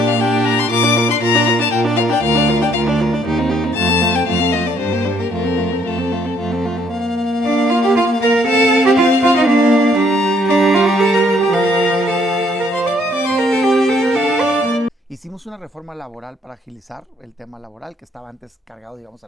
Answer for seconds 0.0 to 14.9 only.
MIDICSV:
0, 0, Header, 1, 5, 480
1, 0, Start_track
1, 0, Key_signature, -2, "major"
1, 0, Tempo, 508475
1, 676, Time_signature, 3, 2, 24, 8
1, 4030, Tempo, 528634
1, 6910, Tempo, 508906
1, 10270, Tempo, 530973
1, 12190, Tempo, 513699
1, 13833, End_track
2, 0, Start_track
2, 0, Title_t, "Violin"
2, 0, Program_c, 0, 40
2, 69, Note_on_c, 0, 77, 84
2, 187, Note_on_c, 0, 79, 72
2, 201, Note_off_c, 0, 77, 0
2, 422, Note_on_c, 0, 82, 86
2, 436, Note_off_c, 0, 79, 0
2, 556, Note_on_c, 0, 84, 87
2, 570, Note_off_c, 0, 82, 0
2, 660, Note_off_c, 0, 84, 0
2, 666, Note_on_c, 0, 86, 105
2, 1026, Note_off_c, 0, 86, 0
2, 1044, Note_on_c, 0, 84, 80
2, 1091, Note_off_c, 0, 84, 0
2, 1149, Note_on_c, 0, 82, 99
2, 1503, Note_off_c, 0, 82, 0
2, 1517, Note_on_c, 0, 81, 86
2, 1614, Note_off_c, 0, 81, 0
2, 1620, Note_on_c, 0, 79, 83
2, 1695, Note_off_c, 0, 79, 0
2, 1854, Note_on_c, 0, 77, 85
2, 1905, Note_off_c, 0, 77, 0
2, 1982, Note_on_c, 0, 79, 82
2, 2098, Note_off_c, 0, 79, 0
2, 2104, Note_on_c, 0, 77, 86
2, 2458, Note_off_c, 0, 77, 0
2, 2467, Note_on_c, 0, 79, 71
2, 2515, Note_off_c, 0, 79, 0
2, 2577, Note_on_c, 0, 77, 81
2, 2653, Note_off_c, 0, 77, 0
2, 3531, Note_on_c, 0, 81, 93
2, 3918, Note_on_c, 0, 79, 68
2, 3932, Note_off_c, 0, 81, 0
2, 4026, Note_off_c, 0, 79, 0
2, 4031, Note_on_c, 0, 77, 83
2, 4255, Note_on_c, 0, 75, 72
2, 4269, Note_off_c, 0, 77, 0
2, 4391, Note_on_c, 0, 74, 64
2, 4405, Note_off_c, 0, 75, 0
2, 4493, Note_off_c, 0, 74, 0
2, 4499, Note_on_c, 0, 72, 64
2, 4855, Note_off_c, 0, 72, 0
2, 4867, Note_on_c, 0, 70, 53
2, 4982, Note_off_c, 0, 70, 0
2, 4987, Note_on_c, 0, 70, 66
2, 5478, Note_on_c, 0, 69, 53
2, 5492, Note_off_c, 0, 70, 0
2, 5957, Note_off_c, 0, 69, 0
2, 6909, Note_on_c, 0, 74, 71
2, 7137, Note_off_c, 0, 74, 0
2, 7159, Note_on_c, 0, 77, 67
2, 7207, Note_off_c, 0, 77, 0
2, 7284, Note_on_c, 0, 79, 65
2, 7331, Note_off_c, 0, 79, 0
2, 7408, Note_on_c, 0, 77, 68
2, 7483, Note_off_c, 0, 77, 0
2, 7647, Note_on_c, 0, 82, 78
2, 7722, Note_off_c, 0, 82, 0
2, 7886, Note_on_c, 0, 81, 90
2, 8235, Note_off_c, 0, 81, 0
2, 8257, Note_on_c, 0, 79, 78
2, 8301, Note_off_c, 0, 79, 0
2, 8368, Note_on_c, 0, 77, 93
2, 8595, Note_off_c, 0, 77, 0
2, 8601, Note_on_c, 0, 77, 88
2, 8714, Note_off_c, 0, 77, 0
2, 8727, Note_on_c, 0, 75, 73
2, 8771, Note_off_c, 0, 75, 0
2, 8842, Note_on_c, 0, 74, 77
2, 9302, Note_off_c, 0, 74, 0
2, 9796, Note_on_c, 0, 74, 79
2, 9872, Note_off_c, 0, 74, 0
2, 10036, Note_on_c, 0, 77, 76
2, 10082, Note_off_c, 0, 77, 0
2, 10154, Note_on_c, 0, 79, 56
2, 10202, Note_off_c, 0, 79, 0
2, 10286, Note_on_c, 0, 81, 72
2, 10383, Note_off_c, 0, 81, 0
2, 10388, Note_on_c, 0, 82, 71
2, 10460, Note_off_c, 0, 82, 0
2, 10636, Note_on_c, 0, 79, 64
2, 10746, Note_off_c, 0, 79, 0
2, 10751, Note_on_c, 0, 82, 72
2, 11225, Note_off_c, 0, 82, 0
2, 11246, Note_on_c, 0, 81, 59
2, 11725, Note_on_c, 0, 82, 65
2, 11739, Note_off_c, 0, 81, 0
2, 11839, Note_off_c, 0, 82, 0
2, 11844, Note_on_c, 0, 84, 61
2, 11890, Note_off_c, 0, 84, 0
2, 11954, Note_on_c, 0, 86, 64
2, 12001, Note_off_c, 0, 86, 0
2, 12082, Note_on_c, 0, 87, 63
2, 12186, Note_off_c, 0, 87, 0
2, 12192, Note_on_c, 0, 86, 73
2, 12316, Note_on_c, 0, 84, 70
2, 12330, Note_off_c, 0, 86, 0
2, 12420, Note_off_c, 0, 84, 0
2, 12426, Note_on_c, 0, 82, 59
2, 12474, Note_off_c, 0, 82, 0
2, 12550, Note_on_c, 0, 81, 61
2, 12654, Note_off_c, 0, 81, 0
2, 12659, Note_on_c, 0, 79, 76
2, 12734, Note_off_c, 0, 79, 0
2, 12897, Note_on_c, 0, 81, 63
2, 13013, Note_on_c, 0, 82, 62
2, 13027, Note_off_c, 0, 81, 0
2, 13130, Note_off_c, 0, 82, 0
2, 13135, Note_on_c, 0, 81, 71
2, 13372, Note_on_c, 0, 86, 67
2, 13386, Note_off_c, 0, 81, 0
2, 13620, Note_off_c, 0, 86, 0
2, 13833, End_track
3, 0, Start_track
3, 0, Title_t, "Violin"
3, 0, Program_c, 1, 40
3, 0, Note_on_c, 1, 67, 62
3, 178, Note_off_c, 1, 67, 0
3, 195, Note_on_c, 1, 67, 60
3, 667, Note_off_c, 1, 67, 0
3, 673, Note_on_c, 1, 70, 57
3, 786, Note_on_c, 1, 74, 51
3, 800, Note_off_c, 1, 70, 0
3, 921, Note_on_c, 1, 70, 53
3, 935, Note_off_c, 1, 74, 0
3, 1029, Note_on_c, 1, 74, 59
3, 1043, Note_off_c, 1, 70, 0
3, 1153, Note_off_c, 1, 74, 0
3, 1173, Note_on_c, 1, 70, 54
3, 1283, Note_on_c, 1, 74, 55
3, 1297, Note_off_c, 1, 70, 0
3, 1408, Note_on_c, 1, 70, 56
3, 1422, Note_off_c, 1, 74, 0
3, 1528, Note_on_c, 1, 74, 47
3, 1542, Note_off_c, 1, 70, 0
3, 1631, Note_off_c, 1, 74, 0
3, 1636, Note_on_c, 1, 70, 50
3, 1765, Note_on_c, 1, 74, 50
3, 1779, Note_off_c, 1, 70, 0
3, 1884, Note_on_c, 1, 70, 56
3, 1898, Note_off_c, 1, 74, 0
3, 2009, Note_on_c, 1, 74, 54
3, 2023, Note_off_c, 1, 70, 0
3, 2118, Note_off_c, 1, 74, 0
3, 2126, Note_on_c, 1, 70, 62
3, 2242, Note_on_c, 1, 74, 53
3, 2256, Note_off_c, 1, 70, 0
3, 2359, Note_on_c, 1, 70, 54
3, 2373, Note_off_c, 1, 74, 0
3, 2491, Note_on_c, 1, 74, 53
3, 2505, Note_off_c, 1, 70, 0
3, 2600, Note_off_c, 1, 74, 0
3, 2605, Note_on_c, 1, 70, 50
3, 2722, Note_on_c, 1, 74, 55
3, 2736, Note_off_c, 1, 70, 0
3, 2848, Note_on_c, 1, 70, 48
3, 2862, Note_off_c, 1, 74, 0
3, 2968, Note_on_c, 1, 74, 46
3, 2983, Note_off_c, 1, 70, 0
3, 3076, Note_off_c, 1, 74, 0
3, 3081, Note_on_c, 1, 67, 51
3, 3197, Note_on_c, 1, 63, 54
3, 3211, Note_off_c, 1, 67, 0
3, 3304, Note_on_c, 1, 67, 49
3, 3318, Note_off_c, 1, 63, 0
3, 3437, Note_on_c, 1, 63, 47
3, 3451, Note_off_c, 1, 67, 0
3, 3552, Note_off_c, 1, 63, 0
3, 3556, Note_on_c, 1, 65, 52
3, 3674, Note_on_c, 1, 69, 45
3, 3688, Note_off_c, 1, 65, 0
3, 3791, Note_on_c, 1, 65, 47
3, 3805, Note_off_c, 1, 69, 0
3, 3915, Note_on_c, 1, 69, 43
3, 3929, Note_off_c, 1, 65, 0
3, 4025, Note_off_c, 1, 69, 0
3, 4031, Note_on_c, 1, 65, 41
3, 4153, Note_on_c, 1, 69, 46
3, 4167, Note_off_c, 1, 65, 0
3, 4270, Note_on_c, 1, 65, 41
3, 4284, Note_off_c, 1, 69, 0
3, 4388, Note_on_c, 1, 69, 42
3, 4401, Note_off_c, 1, 65, 0
3, 4500, Note_off_c, 1, 69, 0
3, 4506, Note_on_c, 1, 62, 36
3, 4625, Note_on_c, 1, 67, 40
3, 4639, Note_off_c, 1, 62, 0
3, 4741, Note_on_c, 1, 62, 37
3, 4754, Note_off_c, 1, 67, 0
3, 4876, Note_on_c, 1, 67, 37
3, 4889, Note_off_c, 1, 62, 0
3, 4987, Note_off_c, 1, 67, 0
3, 4992, Note_on_c, 1, 65, 39
3, 5111, Note_on_c, 1, 69, 35
3, 5125, Note_off_c, 1, 65, 0
3, 5217, Note_on_c, 1, 65, 35
3, 5231, Note_off_c, 1, 69, 0
3, 5345, Note_on_c, 1, 69, 38
3, 5358, Note_off_c, 1, 65, 0
3, 5461, Note_off_c, 1, 69, 0
3, 5467, Note_on_c, 1, 65, 36
3, 5587, Note_on_c, 1, 69, 36
3, 5600, Note_off_c, 1, 65, 0
3, 5713, Note_on_c, 1, 65, 35
3, 5727, Note_off_c, 1, 69, 0
3, 5839, Note_on_c, 1, 69, 33
3, 5852, Note_off_c, 1, 65, 0
3, 5951, Note_off_c, 1, 69, 0
3, 5957, Note_on_c, 1, 65, 36
3, 6074, Note_on_c, 1, 69, 37
3, 6087, Note_off_c, 1, 65, 0
3, 6194, Note_on_c, 1, 65, 36
3, 6208, Note_off_c, 1, 69, 0
3, 6301, Note_on_c, 1, 69, 39
3, 6315, Note_off_c, 1, 65, 0
3, 6428, Note_off_c, 1, 69, 0
3, 6434, Note_on_c, 1, 77, 65
3, 9267, Note_off_c, 1, 77, 0
3, 9296, Note_on_c, 1, 82, 80
3, 9744, Note_off_c, 1, 82, 0
3, 9780, Note_on_c, 1, 82, 67
3, 10747, Note_on_c, 1, 77, 55
3, 10760, Note_off_c, 1, 82, 0
3, 11218, Note_off_c, 1, 77, 0
3, 11224, Note_on_c, 1, 77, 55
3, 11985, Note_off_c, 1, 77, 0
3, 12198, Note_on_c, 1, 79, 63
3, 13158, Note_on_c, 1, 77, 52
3, 13172, Note_off_c, 1, 79, 0
3, 13631, Note_off_c, 1, 77, 0
3, 13637, Note_on_c, 1, 74, 66
3, 13712, Note_off_c, 1, 74, 0
3, 13833, End_track
4, 0, Start_track
4, 0, Title_t, "Cello"
4, 0, Program_c, 2, 42
4, 0, Note_on_c, 2, 46, 69
4, 642, Note_off_c, 2, 46, 0
4, 664, Note_on_c, 2, 46, 74
4, 1095, Note_off_c, 2, 46, 0
4, 1149, Note_on_c, 2, 46, 66
4, 1573, Note_off_c, 2, 46, 0
4, 1622, Note_on_c, 2, 46, 63
4, 2047, Note_off_c, 2, 46, 0
4, 2098, Note_on_c, 2, 38, 72
4, 2526, Note_off_c, 2, 38, 0
4, 2577, Note_on_c, 2, 38, 68
4, 3006, Note_off_c, 2, 38, 0
4, 3065, Note_on_c, 2, 39, 58
4, 3489, Note_off_c, 2, 39, 0
4, 3547, Note_on_c, 2, 41, 67
4, 3972, Note_off_c, 2, 41, 0
4, 4029, Note_on_c, 2, 41, 56
4, 4447, Note_off_c, 2, 41, 0
4, 4501, Note_on_c, 2, 43, 48
4, 4927, Note_off_c, 2, 43, 0
4, 4982, Note_on_c, 2, 41, 47
4, 5410, Note_off_c, 2, 41, 0
4, 5473, Note_on_c, 2, 41, 46
4, 5897, Note_off_c, 2, 41, 0
4, 5951, Note_on_c, 2, 41, 47
4, 6379, Note_off_c, 2, 41, 0
4, 6912, Note_on_c, 2, 62, 72
4, 7151, Note_on_c, 2, 65, 74
4, 7165, Note_off_c, 2, 62, 0
4, 7274, Note_off_c, 2, 65, 0
4, 7290, Note_on_c, 2, 67, 79
4, 7394, Note_off_c, 2, 67, 0
4, 7399, Note_on_c, 2, 65, 81
4, 7475, Note_off_c, 2, 65, 0
4, 7641, Note_on_c, 2, 70, 85
4, 7875, Note_off_c, 2, 70, 0
4, 7879, Note_on_c, 2, 69, 103
4, 8232, Note_off_c, 2, 69, 0
4, 8247, Note_on_c, 2, 67, 89
4, 8293, Note_off_c, 2, 67, 0
4, 8353, Note_on_c, 2, 65, 104
4, 8429, Note_off_c, 2, 65, 0
4, 8597, Note_on_c, 2, 65, 96
4, 8711, Note_off_c, 2, 65, 0
4, 8725, Note_on_c, 2, 63, 91
4, 8820, Note_off_c, 2, 63, 0
4, 8826, Note_on_c, 2, 62, 89
4, 9294, Note_off_c, 2, 62, 0
4, 9774, Note_on_c, 2, 62, 92
4, 10021, Note_on_c, 2, 65, 86
4, 10036, Note_off_c, 2, 62, 0
4, 10156, Note_on_c, 2, 67, 76
4, 10170, Note_off_c, 2, 65, 0
4, 10267, Note_on_c, 2, 69, 79
4, 10281, Note_off_c, 2, 67, 0
4, 10388, Note_on_c, 2, 70, 79
4, 10402, Note_off_c, 2, 69, 0
4, 10627, Note_off_c, 2, 70, 0
4, 10637, Note_on_c, 2, 67, 71
4, 10749, Note_on_c, 2, 70, 77
4, 10762, Note_off_c, 2, 67, 0
4, 11233, Note_on_c, 2, 69, 68
4, 11247, Note_off_c, 2, 70, 0
4, 11705, Note_off_c, 2, 69, 0
4, 11710, Note_on_c, 2, 70, 68
4, 11758, Note_off_c, 2, 70, 0
4, 11835, Note_on_c, 2, 72, 61
4, 11947, Note_on_c, 2, 74, 72
4, 11961, Note_off_c, 2, 72, 0
4, 12076, Note_on_c, 2, 75, 73
4, 12089, Note_off_c, 2, 74, 0
4, 12191, Note_on_c, 2, 74, 82
4, 12205, Note_off_c, 2, 75, 0
4, 12309, Note_off_c, 2, 74, 0
4, 12321, Note_on_c, 2, 72, 72
4, 12427, Note_on_c, 2, 70, 78
4, 12441, Note_off_c, 2, 72, 0
4, 12559, Note_on_c, 2, 69, 75
4, 12573, Note_off_c, 2, 70, 0
4, 12670, Note_on_c, 2, 67, 81
4, 12684, Note_off_c, 2, 69, 0
4, 12904, Note_on_c, 2, 69, 73
4, 12918, Note_off_c, 2, 67, 0
4, 13030, Note_on_c, 2, 70, 78
4, 13044, Note_off_c, 2, 69, 0
4, 13144, Note_on_c, 2, 69, 80
4, 13158, Note_off_c, 2, 70, 0
4, 13387, Note_on_c, 2, 74, 74
4, 13401, Note_off_c, 2, 69, 0
4, 13628, Note_off_c, 2, 74, 0
4, 13833, End_track
5, 0, Start_track
5, 0, Title_t, "Viola"
5, 0, Program_c, 3, 41
5, 0, Note_on_c, 3, 62, 61
5, 183, Note_off_c, 3, 62, 0
5, 188, Note_on_c, 3, 62, 68
5, 664, Note_off_c, 3, 62, 0
5, 671, Note_on_c, 3, 65, 58
5, 790, Note_on_c, 3, 62, 53
5, 804, Note_off_c, 3, 65, 0
5, 914, Note_on_c, 3, 65, 58
5, 928, Note_off_c, 3, 62, 0
5, 1030, Note_on_c, 3, 62, 53
5, 1044, Note_off_c, 3, 65, 0
5, 1147, Note_off_c, 3, 62, 0
5, 1153, Note_on_c, 3, 65, 55
5, 1274, Note_on_c, 3, 62, 56
5, 1288, Note_off_c, 3, 65, 0
5, 1391, Note_on_c, 3, 65, 50
5, 1405, Note_off_c, 3, 62, 0
5, 1508, Note_on_c, 3, 62, 55
5, 1522, Note_off_c, 3, 65, 0
5, 1625, Note_off_c, 3, 62, 0
5, 1631, Note_on_c, 3, 65, 57
5, 1745, Note_on_c, 3, 62, 54
5, 1759, Note_off_c, 3, 65, 0
5, 1858, Note_on_c, 3, 65, 53
5, 1872, Note_off_c, 3, 62, 0
5, 1981, Note_on_c, 3, 62, 54
5, 1996, Note_off_c, 3, 65, 0
5, 2098, Note_off_c, 3, 62, 0
5, 2104, Note_on_c, 3, 65, 55
5, 2218, Note_on_c, 3, 62, 53
5, 2232, Note_off_c, 3, 65, 0
5, 2350, Note_on_c, 3, 65, 57
5, 2364, Note_off_c, 3, 62, 0
5, 2473, Note_on_c, 3, 62, 50
5, 2487, Note_off_c, 3, 65, 0
5, 2585, Note_off_c, 3, 62, 0
5, 2591, Note_on_c, 3, 65, 54
5, 2709, Note_on_c, 3, 62, 55
5, 2723, Note_off_c, 3, 65, 0
5, 2834, Note_on_c, 3, 65, 48
5, 2848, Note_off_c, 3, 62, 0
5, 2955, Note_on_c, 3, 62, 49
5, 2969, Note_off_c, 3, 65, 0
5, 3071, Note_off_c, 3, 62, 0
5, 3075, Note_on_c, 3, 63, 50
5, 3204, Note_on_c, 3, 60, 52
5, 3218, Note_off_c, 3, 63, 0
5, 3318, Note_on_c, 3, 63, 47
5, 3332, Note_off_c, 3, 60, 0
5, 3437, Note_on_c, 3, 60, 49
5, 3451, Note_off_c, 3, 63, 0
5, 3549, Note_off_c, 3, 60, 0
5, 3554, Note_on_c, 3, 57, 54
5, 3676, Note_on_c, 3, 60, 47
5, 3690, Note_off_c, 3, 57, 0
5, 3792, Note_on_c, 3, 57, 52
5, 3806, Note_off_c, 3, 60, 0
5, 3909, Note_on_c, 3, 60, 47
5, 3923, Note_off_c, 3, 57, 0
5, 4030, Note_off_c, 3, 60, 0
5, 4037, Note_on_c, 3, 57, 44
5, 4149, Note_on_c, 3, 60, 45
5, 4163, Note_off_c, 3, 57, 0
5, 4270, Note_on_c, 3, 57, 40
5, 4284, Note_off_c, 3, 60, 0
5, 4384, Note_on_c, 3, 60, 39
5, 4398, Note_off_c, 3, 57, 0
5, 4498, Note_off_c, 3, 60, 0
5, 4503, Note_on_c, 3, 55, 41
5, 4625, Note_on_c, 3, 58, 39
5, 4639, Note_off_c, 3, 55, 0
5, 4742, Note_on_c, 3, 55, 38
5, 4756, Note_off_c, 3, 58, 0
5, 4868, Note_on_c, 3, 58, 38
5, 4882, Note_off_c, 3, 55, 0
5, 4979, Note_off_c, 3, 58, 0
5, 4985, Note_on_c, 3, 57, 36
5, 5098, Note_on_c, 3, 60, 37
5, 5111, Note_off_c, 3, 57, 0
5, 5225, Note_on_c, 3, 57, 39
5, 5238, Note_off_c, 3, 60, 0
5, 5352, Note_on_c, 3, 60, 35
5, 5366, Note_off_c, 3, 57, 0
5, 5459, Note_off_c, 3, 60, 0
5, 5464, Note_on_c, 3, 57, 35
5, 5586, Note_on_c, 3, 60, 39
5, 5600, Note_off_c, 3, 57, 0
5, 5709, Note_on_c, 3, 57, 35
5, 5723, Note_off_c, 3, 60, 0
5, 5832, Note_on_c, 3, 60, 34
5, 5846, Note_off_c, 3, 57, 0
5, 5953, Note_off_c, 3, 60, 0
5, 5959, Note_on_c, 3, 57, 37
5, 6083, Note_on_c, 3, 60, 34
5, 6097, Note_off_c, 3, 57, 0
5, 6196, Note_on_c, 3, 57, 37
5, 6210, Note_off_c, 3, 60, 0
5, 6315, Note_on_c, 3, 60, 35
5, 6329, Note_off_c, 3, 57, 0
5, 6424, Note_off_c, 3, 60, 0
5, 6429, Note_on_c, 3, 58, 60
5, 7837, Note_off_c, 3, 58, 0
5, 7874, Note_on_c, 3, 60, 76
5, 8814, Note_on_c, 3, 58, 80
5, 8828, Note_off_c, 3, 60, 0
5, 9285, Note_off_c, 3, 58, 0
5, 9291, Note_on_c, 3, 55, 83
5, 10704, Note_off_c, 3, 55, 0
5, 10736, Note_on_c, 3, 53, 62
5, 11974, Note_off_c, 3, 53, 0
5, 12183, Note_on_c, 3, 60, 60
5, 13149, Note_on_c, 3, 62, 65
5, 13163, Note_off_c, 3, 60, 0
5, 13612, Note_off_c, 3, 62, 0
5, 13617, Note_on_c, 3, 58, 66
5, 13833, Note_off_c, 3, 58, 0
5, 13833, End_track
0, 0, End_of_file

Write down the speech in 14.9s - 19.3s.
Hicimos una reforma laboral para agilizar el tema laboral, que estaba antes cargado, digamos, a